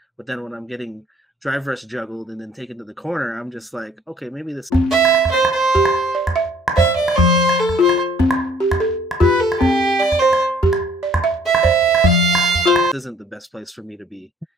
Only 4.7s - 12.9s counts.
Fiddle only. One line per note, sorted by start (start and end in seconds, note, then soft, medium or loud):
4.91 5.30 E5 loud
5.31 5.52 C5 loud
5.53 6.11 C5 medium
6.77 6.96 E5 medium
6.96 7.18 D5 medium
7.16 7.61 C5 loud
7.60 7.79 A4 medium
7.82 7.99 C5 medium
9.21 9.42 B4 medium
9.40 9.59 A4 medium
9.60 10.01 G4 loud
10.00 10.21 D5 medium
10.19 10.41 C5 medium
11.46 12.08 E5 loud
12.06 12.69 F5 loud
12.67 12.92 C5 loud